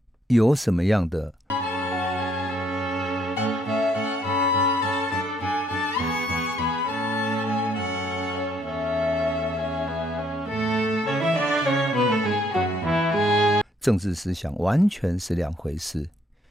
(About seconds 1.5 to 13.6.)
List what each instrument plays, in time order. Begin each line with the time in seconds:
Already playing: cello G#2, viola C#4, violin G#4 B5
1.63 cello F#2, viola C#4, violin A4 A5
1.92 violin F#4
2.20 violin G#4
2.49 viola C#4, violin A4
3.37 cello A2, viola C#4, violin A4 F#5
3.66 cello A2, viola C#4, violin A4 E5
3.95 cello A2, viola C#4, violin A4 F#5
4.24 cello G2, viola C#4, violin A4 B5
4.53 cello G2, viola C#4, violin A4
4.82 cello G2, viola C#4, violin A4 A5
5.11 cello F#2, viola D4, violin A4 A5
5.41 cello F#2, viola D4, violin A4 G#5
5.69 cello F#2, viola D4, violin A4 A5
5.98 cello E2, viola B3, violin G#4 C#6
6.28 cello E2, viola B3, violin G#4
6.58 cello E2, viola B3, violin G#4 B5
6.87 cello A2, viola C#4, violin A4 A5
7.46 violin G#5
7.76 cello F#2, viola C#4, violin A4 F#5
8.36 violin C#5
8.66 cello E2, viola C#4, violin A4 E5
9.57 viola C#4, violin G#4
9.87 viola B3
10.18 viola C#4
10.47 cello A2, viola A3, violin A4
11.06 cello C#3, viola C#4, violin C#5
11.21 cello E3, viola E4, violin E5
11.35 cello D3, viola D4, violin D5
11.65 cello C#3, viola C#4, violin C#5
11.94 cello B2, viola B3, violin B4
12.09 cello A2, viola A3, violin A4
12.23 cello G#2, viola G#3, violin G#4
12.53 cello F#2, viola F#3, violin F#4
12.82 cello E2, viola E3, violin E4
13.12 cello G#2, viola G#3, violin G#4